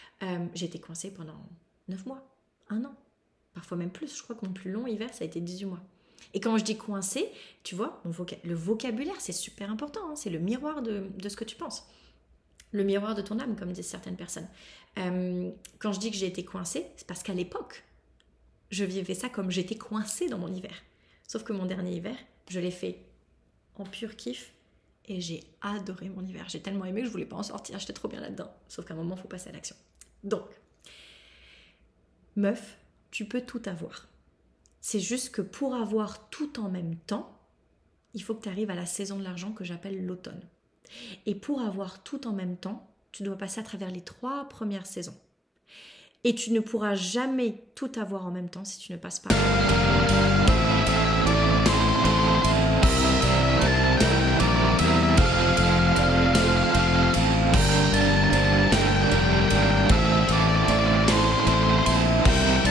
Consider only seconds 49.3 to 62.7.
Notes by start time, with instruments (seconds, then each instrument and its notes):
49.30 fingered electric bass G1, overdriven electric guitar G2 D3 G3 A#3 D4 A#4, vibraphone A#4, lead electric guitar F5, snare, ride
49.39 lead electric guitar F5
49.46 lead electric guitar F5
49.54 lead electric guitar F5
49.61 lead electric guitar F5
49.69 fingered electric bass F1, overdriven electric guitar G3 A#3 D4 A#4, lead electric guitar F5, ride
49.76 lead electric guitar F5
49.84 lead electric guitar F5
49.91 lead electric guitar F5
50.00 lead electric guitar F5
50.07 fingered electric bass G1, overdriven electric guitar G3 A#3 D4 A#4, lead electric guitar F5, ride
50.14 lead electric guitar F5
50.21 lead electric guitar F5
50.27 lead electric guitar F5
50.36 lead electric guitar F5
50.47 fingered electric bass A1, overdriven electric guitar A2 E3 A3 C4 E4 A4, vibraphone C5, lead electric guitar E5, kick, ride
50.58 lead electric guitar E5
50.65 lead electric guitar E5
50.72 lead electric guitar E5
50.81 lead electric guitar E5
50.86 fingered electric bass A1, overdriven electric guitar A3 C4 E4 A4, lead electric guitar E5, ride
50.97 lead electric guitar E5
51.05 lead electric guitar E5
51.13 lead electric guitar E5
51.21 fingered electric bass A1, lead electric guitar E5
51.26 overdriven electric guitar A3 C4 E4 A4, vibraphone D5, lead electric guitar D5, ride
51.34 lead electric guitar D5
51.43 lead electric guitar D5
51.51 lead electric guitar D5
51.60 lead electric guitar D5
51.65 overdriven electric guitar A2 E3 A3 C4 E4 A4, vibraphone C5, lead electric guitar C5, snare, ride
51.73 lead electric guitar C5
51.80 lead electric guitar C5
51.89 lead electric guitar C5
51.96 lead electric guitar C5
52.04 fingered electric bass A1, overdriven electric guitar A3 C4 E4 A4, lead electric guitar C5, ride
52.11 lead electric guitar C5
52.19 lead electric guitar C5
52.28 lead electric guitar C5
52.35 lead electric guitar C5
52.42 fingered electric bass A1, overdriven electric guitar A3 C4 E4 A4, lead electric guitar C5, vibraphone E5, ride
52.82 fingered electric bass C2, overdriven electric guitar C3 E3 G3 C4 E4 A#4, vibraphone A#4, lead electric guitar E5, kick, crash
52.89 lead electric guitar E5
52.99 lead electric guitar E5
53.05 lead electric guitar E5
53.12 lead electric guitar E5
53.21 fingered electric bass C2, overdriven electric guitar G3 C4 E4 A#4, vibraphone D5, lead electric guitar E5, ride
53.28 lead electric guitar E5
53.35 lead electric guitar E5
53.43 lead electric guitar E5
53.50 lead electric guitar E5
53.57 overdriven electric guitar G3, lead electric guitar E5 A5
53.61 fingered electric bass C2, overdriven electric guitar C4 E4 A#4, vibraphone C5, ride
53.68 lead electric guitar A5
53.76 lead electric guitar A5
53.84 lead electric guitar A5
53.93 lead electric guitar A5
53.97 fingered electric bass C2, overdriven electric guitar E4 A#4, vibraphone A#4, lead electric guitar G5, snare, ride
54.02 overdriven electric guitar C3 E3 G3 C4, lead electric guitar G5
54.12 lead electric guitar G5
54.21 lead electric guitar G5
54.28 lead electric guitar G5
54.40 fingered electric bass A#1, overdriven electric guitar G3 C4 E4 A#4, lead electric guitar D5, ride
54.48 lead electric guitar D5
54.56 lead electric guitar D5
54.65 lead electric guitar D5
54.72 lead electric guitar D5
54.79 fingered electric bass E2, overdriven electric guitar G3 C4 E4 A#4, lead electric guitar E5, ride
54.87 lead electric guitar E5
54.96 lead electric guitar E5
55.03 lead electric guitar E5
55.11 lead electric guitar E5
55.17 fingered electric bass F1, overdriven electric guitar F3 A3 C4 F4, vibraphone C5, lead electric guitar F5, kick, ride
55.21 overdriven electric guitar A4
55.26 lead electric guitar F5
55.33 lead electric guitar F5
55.40 lead electric guitar F5
55.49 lead electric guitar F5
55.57 fingered electric bass F1, overdriven electric guitar F4 A4, lead electric guitar F5, ride
55.61 overdriven electric guitar C4, lead electric guitar F5
55.72 lead electric guitar F5
55.79 lead electric guitar F5
55.87 lead electric guitar F5
55.96 fingered electric bass F1, overdriven electric guitar A3 C4 F4 A4, vibraphone D5, lead electric guitar F5, ride
56.03 lead electric guitar F5
56.10 lead electric guitar F5
56.17 lead electric guitar F5
56.26 lead electric guitar F5
56.34 overdriven electric guitar A3 C4 F4 A4, vibraphone C5, lead electric guitar F5, snare, ride
56.38 overdriven electric guitar F3
56.42 lead electric guitar F5
56.48 lead electric guitar F5
56.57 lead electric guitar F5
56.64 lead electric guitar F5
56.72 fingered electric bass F1, lead electric guitar F5, ride
56.76 overdriven electric guitar A3 C4 F4 A4, lead electric guitar F5
56.88 lead electric guitar F5
56.96 lead electric guitar F5
57.03 lead electric guitar F5
57.14 fingered electric bass A1, overdriven electric guitar C4 F4 A4, vibraphone F5, ride
57.54 fingered electric bass G1, overdriven electric guitar G2 D3 G3 A#3 D4 A#4, ambient pad G4 A#4 D5 G5, vibraphone A#4, lead electric guitar G5, kick, crash
57.62 lead electric guitar G5
57.69 lead electric guitar G5
57.76 lead electric guitar G5
57.84 lead electric guitar G5
57.92 fingered electric bass G1, overdriven electric guitar G3 A#3 D4 A#4, vibraphone D5, lead electric guitar A5, ride
58.01 lead electric guitar A5
58.07 lead electric guitar A5
58.16 lead electric guitar A5
58.24 lead electric guitar A5
58.30 fingered electric bass G1, overdriven electric guitar G3 A#3 D4 A#4, vibraphone C5, lead electric guitar A5, ride
58.38 lead electric guitar A5
58.45 lead electric guitar A5
58.53 lead electric guitar A5
58.58 lead electric guitar A5
58.67 vibraphone A#4, lead electric guitar A5
58.71 fingered electric bass G1, overdriven electric guitar G3 A#3 D4 A#4, lead electric guitar G5, snare, ride
58.75 overdriven electric guitar G2 D3
58.80 lead electric guitar G5
58.87 lead electric guitar G5
58.96 lead electric guitar G5
59.03 lead electric guitar G5
59.10 fingered electric bass F1, overdriven electric guitar G3 A#3 D4, lead electric guitar G5, ride
59.14 overdriven electric guitar A#4
59.19 lead electric guitar G5
59.25 lead electric guitar G5
59.33 lead electric guitar G5
59.41 lead electric guitar G5
59.48 fingered electric bass G#1, overdriven electric guitar D4 A#4, lead electric guitar G5, ride
59.53 overdriven electric guitar G3 A#3, lead electric guitar G5
59.63 lead electric guitar G5
59.72 lead electric guitar G5
59.78 lead electric guitar G5
59.87 fingered electric bass A1, overdriven electric guitar A2, vibraphone C5, ambient pad C5 E5, lead electric guitar G5, kick, ride
59.91 overdriven electric guitar E3 A3 C4 E4 A4, ambient pad A4 C6, lead electric guitar E5
59.99 lead electric guitar E5
60.05 lead electric guitar E5
60.12 lead electric guitar E5
60.21 lead electric guitar E5
60.29 fingered electric bass A1, overdriven electric guitar C4 E4 A4, lead electric guitar D5, ride
60.33 overdriven electric guitar A3
60.39 lead electric guitar D5
60.48 lead electric guitar D5
60.56 lead electric guitar D5
60.64 fingered electric bass A1, overdriven electric guitar A3, lead electric guitar D5, vibraphone D5, ride
60.69 overdriven electric guitar C4 E4 A4, lead electric guitar D5
60.79 lead electric guitar D5
60.87 lead electric guitar D5
60.96 lead electric guitar D5
61.04 overdriven electric guitar A4, vibraphone C5, lead electric guitar D5, snare, ride
61.09 overdriven electric guitar A2 E3 A3 C4 E4, lead electric guitar C5
61.18 lead electric guitar C5
61.24 lead electric guitar C5
61.32 lead electric guitar C5
61.40 lead electric guitar C5
61.46 fingered electric bass A1, overdriven electric guitar A3 C4 E4, lead electric guitar C5, ride
61.50 overdriven electric guitar A4, lead electric guitar C5
61.63 lead electric guitar C5
61.70 lead electric guitar C5
61.79 lead electric guitar C5
61.86 fingered electric bass A#1, overdriven electric guitar C4 E4 A4, lead electric guitar C5, vibraphone E5, ride
61.90 overdriven electric guitar A3
62.24 fingered electric bass C2, overdriven electric guitar C3 E3, vibraphone A#4, ambient pad A#4 G5 C6, kick, crash
62.28 overdriven electric guitar G3 C4 E4 A#4, lead electric guitar G5
62.36 lead electric guitar G5
62.43 lead electric guitar G5
62.50 lead electric guitar G5
62.56 lead electric guitar G5
62.64 fingered electric bass C2, overdriven electric guitar G3 C4 E4 A#4, vibraphone D5, lead electric guitar A5, ride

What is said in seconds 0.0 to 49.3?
Euh, été coincée pendant neuf mois, un an parfois même plus. Je crois que mon plus long hiver, ça a été 18 mois. Et quand je dis coincé, tu vois, le vocabulaire, c'est super important. Hein. c'est le miroir de, ce que tu penses. Le miroir de ton âme, comme disent certaines personnes. Euh, quand je dis que j'ai été coincée, c'est parce qu'à l'époque, je vivais ça comme j'étais coincée dans mon hiver. Sauf que mon dernier hiver, je l'ai fait en pur kiff et j'ai adoré mon hiver. J'ai tellement aimé que je voulais pas en sortir. J'étais trop bien là-dedans. Sauf qu'à un moment, il faut passer à l'action. Donc, meuf, tu peux tout avoir. C'est juste que pour avoir tout en même temps, il faut que tu arrives à la saison de l'argent que j'appelle l'automne. Et pour avoir tout en même temps, tu dois passer à travers les trois premières saisons. Et tu ne pourras jamais tout avoir en même temps si tu ne passes pas